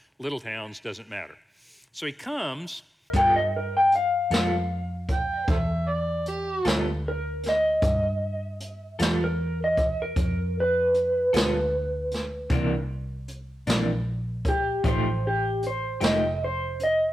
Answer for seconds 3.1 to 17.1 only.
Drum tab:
HH |x-xx-xx-xx-x|x-xx-xx-xx-x|x-xx-xx-xx-x|
SD |---o-----o-o|---o-----o-o|---o-----o--|
BD |o----oo-----|o----oo-----|o----oo-----|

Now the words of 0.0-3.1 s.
little towns, doesn't matter. So he comes